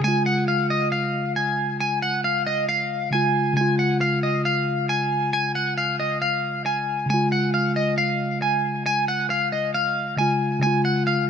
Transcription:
0.00 C#3 G#3
0.04 F4 G#5
0.26 F#5
0.48 F5
0.70 D#5
0.92 F5
1.36 G#5
1.80 G#5
2.02 F#5
2.24 F5
2.47 D#5
2.69 F5
3.11 C#3 G#3 F4 G#5
3.53 C#3 G#3 G#5
3.61 F4
3.79 F#5
4.01 F5
4.23 D#5
4.45 F5
4.89 G#5
5.33 G#5
5.55 F#5
5.78 F5
6.00 D#5
6.22 F5
6.66 G#5
7.06 C#3 G#3
7.10 F4 G#5
7.32 F#5
7.54 F5
7.76 D#5
7.98 F5
8.42 G#5
8.86 G#5
9.08 F#5
9.30 F5
9.52 D#5
9.74 F5
10.17 C#3 G#3 F4 G#5
10.59 C#3 G#5
10.63 G#3 F4
10.85 F#5
11.07 F5

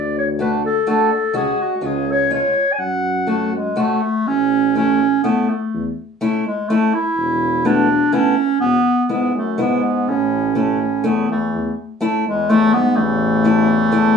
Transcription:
Already playing: D2 D5
0.18 C#5
0.39 A3 D4 F#4 B4
0.66 A4
0.87 A3 D4 F#4 A4
1.34 C#2 G#3 C#4 F#4 G#4
1.61 F#4
1.81 C#2 G#3 C#4 F4 G#4
2.11 C#5
2.30 G#3 C#4 F4 C#5
2.72 G#5
2.79 F#2 F#5
3.27 A3 C#4 F#4
3.56 G#3
3.76 A3 C#4 F#4
4.27 A1 C#4
4.75 A3 C#4 E4
5.23 A3 B3 C#4 E4
5.49 A3
5.74 E2
6.21 A3 C#4 E4
6.45 G#3
6.68 A3 C#4 E4
6.94 E4
7.17 E1
7.65 A3 B3 D4 E4
8.12 A3 B3 C#4 E4
8.60 E1 B3
9.09 G#2 G#3 B3 E4
9.35 F#2 A3
9.58 G#2 G#3 B3 E4
10.07 A1 A2 C#4
10.55 A2 A3 C#4 E4
11.04 E2 A3 B3 C#4 E4
11.29 E2 A3
11.53 E2
12.01 A3 C#4 E4
12.26 E2 G#3
12.49 E2 A3 C#4 E4
12.73 G#2 B3
12.96 A1 E2 A3
13.44 A3 C#4 E4
13.92 A3 C#4 E4

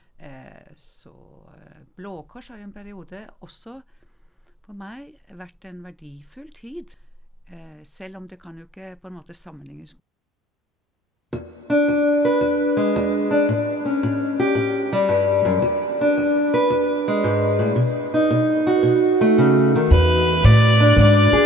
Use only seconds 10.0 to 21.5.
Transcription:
11.33 E2
11.70 D4
11.88 E2
12.25 B4
12.41 E2
12.77 G#3
12.96 E2
13.31 D4
13.49 A2
13.85 C#4
14.03 A2
14.40 G4
14.55 A2
14.93 G3
15.09 G2
15.45 F#2
15.62 E2
16.01 D4
16.17 E2
16.54 B4
16.70 E2
17.08 G#3
17.24 G#2
17.59 A2
17.76 B2
18.14 D#4
18.31 B2
18.67 F#4
18.83 B2
19.21 A3
19.38 C#3
19.76 D#3
19.90 E2 B4
20.43 E2 A2 D5
20.80 D4
20.96 E2 G#2
21.00 D5
21.32 G#4, muted upright bass stroke

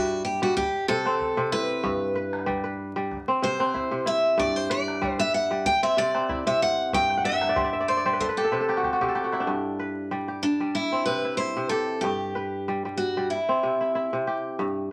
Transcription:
Already playing: G2 G3 E4 F#4 G4 A4 B4
0.25 G4
0.42 G3 F#4
0.57 G4, calabash thump, calabash click
0.88 C3 A4
1.05 C4, calabash click
1.20 calabash thump, calabash click
1.37 C3
1.52 E4 B4
1.83 G2, calabash thump
2.15 B4
2.33 calabash click
2.46 G3, calabash thump, calabash click
2.64 B4
2.96 G3
3.11 calabash thump, calabash click
3.28 C4
3.42 C3 C5
3.60 C4, calabash click
3.74 E4, calabash thump, calabash click
3.91 C3
4.06 E4 E5
4.38 G2 D5, calabash thump
4.56 C5
4.70 B4 D5
4.88 calabash click
5.02 G3, calabash thump, calabash click
5.19 B4 E5
5.34 F#5
5.51 G3
5.65 G5, calabash thump, calabash click
5.83 C4 E5
5.97 C3 D5
6.15 C4, calabash click
6.29 E4, calabash thump, calabash click
6.47 C3 E5
6.62 F#5
6.93 G2 G5, calabash thump
7.10 G5, calabash click
7.17 F#5
7.24 E5
7.33 F#5
7.41 E5, calabash click
7.49 D5
7.56 G3 C5, calabash thump
7.64 D5
7.73 E5
7.80 D5
7.88 C5 D5, calabash click
7.97 D5
8.06 G3 C5
8.13 B4
8.19 A4 C5, calabash thump
8.29 B4
8.37 G4 A4
8.44 A4
8.52 C3 B4
8.61 A4
8.69 G4, calabash click
8.77 F#4
8.83 G4, calabash thump, calabash click
8.93 F#4
9.01 C3 G4, calabash thump
9.08 A4
9.15 G4, calabash click
9.24 F#4
9.32 E4, calabash click
9.40 D4
9.47 G2
9.79 B4
10.11 G3
10.28 G4
10.43 D4
10.60 G3
10.75 E4
10.92 C4
11.06 C3 B4
11.25 E4
11.37 E4 C5
11.57 C3
11.69 G4 A4
12.01 G2 G4
12.35 B4
12.68 G3
12.85 G3
12.97 F#4
13.17 G3
13.30 E4
13.49 C4
13.63 C3
13.81 E4
13.95 E4
14.13 C3
14.27 G4
14.59 G2

